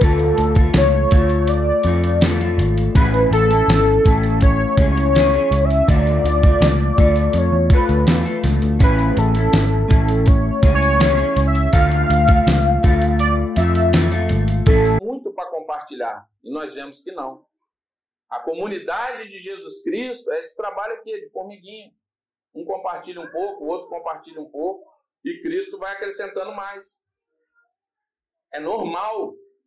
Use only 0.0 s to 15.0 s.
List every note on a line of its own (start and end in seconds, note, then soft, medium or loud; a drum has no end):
0.00 0.31 D2 medium
0.00 0.56 D3 medium
0.00 0.56 A3 medium
0.00 0.57 F4 medium
0.00 0.56 A4 medium
0.00 0.76 A4 loud
0.00 kick loud
0.00 closed hi-hat medium
0.19 closed hi-hat soft
0.38 0.68 D2 loud
0.38 closed hi-hat medium
0.55 1.12 F4 soft
0.55 1.12 A4 medium
0.55 kick medium
0.55 closed hi-hat medium
0.60 1.11 A3 soft
0.74 1.04 C#2 medium
0.74 1.50 C#5 medium
0.74 snare loud
0.74 closed hi-hat medium
1.11 1.70 D2 medium
1.11 1.86 A3 medium
1.11 1.86 F4 medium
1.11 1.88 A4 medium
1.11 kick medium
1.11 closed hi-hat medium
1.29 closed hi-hat soft
1.47 2.22 D5 loud
1.47 closed hi-hat medium
1.83 2.60 F2 medium
1.83 2.22 A3 medium
1.83 2.23 F4 medium
1.83 closed hi-hat medium
1.88 2.23 A4 medium
2.04 closed hi-hat soft
2.21 2.40 E3 medium
2.21 2.41 A3 medium
2.21 2.41 F4 medium
2.21 2.39 A4 medium
2.21 snare loud
2.21 closed hi-hat medium
2.40 2.95 A3 soft
2.40 2.96 F4 medium
2.40 2.95 A4 medium
2.40 closed hi-hat soft
2.58 2.87 G#1 medium
2.58 closed hi-hat medium
2.78 closed hi-hat soft
2.95 3.24 A1 medium
2.95 3.50 A3 medium
2.95 3.50 C#4 medium
2.95 3.51 E4 medium
2.95 3.51 G#4 medium
2.95 3.29 B4 medium
2.95 kick loud
2.95 closed hi-hat medium
3.14 closed hi-hat soft
3.31 3.61 A1 loud
3.31 4.38 A4 loud
3.31 closed hi-hat medium
3.51 4.04 C#4 soft
3.51 4.06 E4 soft
3.51 closed hi-hat soft
3.68 3.97 G#1 medium
3.68 snare loud
3.68 closed hi-hat medium
4.05 4.64 A1 medium
4.05 4.77 A3 medium
4.05 4.77 C#4 medium
4.05 4.79 E4 medium
4.05 kick medium
4.05 closed hi-hat medium
4.23 closed hi-hat soft
4.41 4.87 C#5 loud
4.41 kick medium
4.41 closed hi-hat medium
4.77 5.36 C#2 medium
4.77 5.13 A3 soft
4.77 5.15 C#4 medium
4.77 5.15 E4 medium
4.77 5.16 G#4 medium
4.77 kick medium
4.77 closed hi-hat medium
4.91 5.66 C#5 loud
4.97 closed hi-hat soft
5.15 5.33 A3 soft
5.15 5.34 C#4 medium
5.15 5.34 E4 medium
5.15 5.32 G#4 medium
5.15 snare medium
5.15 closed hi-hat medium
5.34 5.89 C#4 soft
5.34 5.89 E4 soft
5.34 5.88 G#4 medium
5.34 closed hi-hat soft
5.51 5.80 C#2 medium
5.51 closed hi-hat medium
5.65 5.91 E5 medium
5.70 closed hi-hat soft
5.88 6.17 D2 medium
5.88 6.43 D3 medium
5.88 6.44 A3 medium
5.88 6.43 F4 medium
5.88 6.41 A4 medium
5.88 7.39 D5 loud
5.88 kick loud
5.88 closed hi-hat medium
6.07 closed hi-hat soft
6.24 6.54 D2 medium
6.24 closed hi-hat medium
6.43 6.97 A3 soft
6.43 6.98 F4 medium
6.43 6.98 A4 medium
6.43 kick medium
6.43 closed hi-hat soft
6.61 6.90 C#2 medium
6.61 snare loud
6.61 closed hi-hat medium
6.98 7.27 D2 medium
6.98 7.71 A3 medium
6.98 7.72 F4 medium
6.98 7.73 A4 medium
6.98 kick medium
6.98 closed hi-hat medium
7.16 closed hi-hat soft
7.33 7.49 F2 medium
7.33 closed hi-hat medium
7.38 7.73 C#5 loud
7.52 7.67 E2 medium
7.70 8.07 A3 medium
7.70 8.08 F4 medium
7.70 8.09 A4 medium
7.70 kick medium
7.70 closed hi-hat medium
7.74 8.42 B4 medium
7.89 8.04 D2 medium
7.89 closed hi-hat soft
8.07 8.22 E2 medium
8.07 8.25 E3 medium
8.07 8.26 A3 medium
8.07 8.26 F4 medium
8.07 8.24 A4 medium
8.07 snare medium
8.07 closed hi-hat medium
8.25 8.78 A3 soft
8.25 8.80 F4 soft
8.25 8.81 A4 soft
8.25 closed hi-hat soft
8.44 8.59 C#2 medium
8.44 snare soft
8.44 closed hi-hat medium
8.62 8.77 D2 medium
8.62 closed hi-hat soft
8.79 9.10 A1 medium
8.79 9.35 A3 medium
8.79 9.36 C#4 medium
8.79 9.35 E4 medium
8.79 9.36 G#4 medium
8.79 9.20 B4 loud
8.79 kick loud
8.79 closed hi-hat medium
8.99 closed hi-hat soft
9.17 9.47 A1 medium
9.17 10.28 A4 medium
9.17 closed hi-hat medium
9.35 9.88 C#4 soft
9.35 9.89 E4 soft
9.35 closed hi-hat soft
9.53 9.83 G#1 medium
9.53 snare loud
9.53 closed hi-hat medium
9.88 10.49 A1 medium
9.88 10.62 A3 medium
9.88 10.62 C#4 soft
9.88 10.64 E4 medium
9.88 kick medium
9.88 closed hi-hat medium
10.08 closed hi-hat soft
10.26 10.74 C#5 loud
10.26 kick medium
10.26 closed hi-hat medium
10.62 11.22 C#2 medium
10.62 10.98 A3 medium
10.62 10.99 C#4 soft
10.62 11.00 E4 medium
10.62 11.00 G#4 medium
10.62 kick medium
10.62 closed hi-hat medium
10.75 11.45 C#5 medium
10.82 closed hi-hat soft
10.99 11.18 A3 medium
10.99 11.18 C#4 medium
10.99 11.17 E4 medium
10.99 11.15 G#4 medium
10.99 snare loud
10.99 closed hi-hat medium
11.16 11.73 C#4 soft
11.16 11.73 E4 soft
11.16 11.73 G#4 medium
11.16 closed hi-hat soft
11.36 11.66 C#2 medium
11.36 closed hi-hat medium
11.47 11.71 E5 loud
11.55 closed hi-hat soft
11.73 12.03 D2 medium
11.73 12.28 D3 medium
11.73 12.29 A3 medium
11.73 12.28 F4 medium
11.73 12.26 A4 medium
11.73 13.16 F5 loud
11.73 kick medium
11.73 closed hi-hat medium
11.91 closed hi-hat soft
12.10 12.40 D2 loud
12.10 closed hi-hat medium
12.27 12.82 A3 soft
12.27 12.83 F4 soft
12.27 12.83 A4 medium
12.27 kick medium
12.27 closed hi-hat medium
12.47 12.76 C#2 medium
12.47 snare loud
12.47 closed hi-hat medium
12.83 13.43 D2 medium
12.83 13.57 A3 medium
12.83 13.57 F4 medium
12.83 13.59 A4 medium
12.83 kick medium
12.83 closed hi-hat medium
13.02 closed hi-hat soft
13.19 13.34 D5 loud
13.19 closed hi-hat medium
13.56 14.32 F2 medium
13.56 13.93 A3 medium
13.56 13.94 F4 medium
13.56 13.95 A4 medium
13.56 14.26 E5 medium
13.56 closed hi-hat medium
13.75 closed hi-hat soft
13.93 14.12 E3 medium
13.93 14.13 A3 medium
13.93 14.12 F4 medium
13.93 14.11 A4 medium
13.93 snare medium
13.93 closed hi-hat medium
14.12 14.66 A3 soft
14.12 14.68 F4 medium
14.12 14.67 A4 medium
14.12 closed hi-hat soft
14.29 14.60 G#1 medium
14.29 closed hi-hat medium
14.48 closed hi-hat soft
14.66 14.96 A1 loud
14.66 14.99 A3 medium
14.66 14.99 C#4 medium
14.66 14.99 E4 medium
14.66 14.99 A4 medium
14.66 kick loud
14.66 closed hi-hat medium
14.85 closed hi-hat soft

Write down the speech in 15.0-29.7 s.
muito para compartilhar. E nós vemos que não. A comunidade de Jesus Cristo é esse trabalho aqui, de formiguinha. Um compartilha um pouco, o outro compartilha um pouco, e Cristo vai acrescentando mais. É normal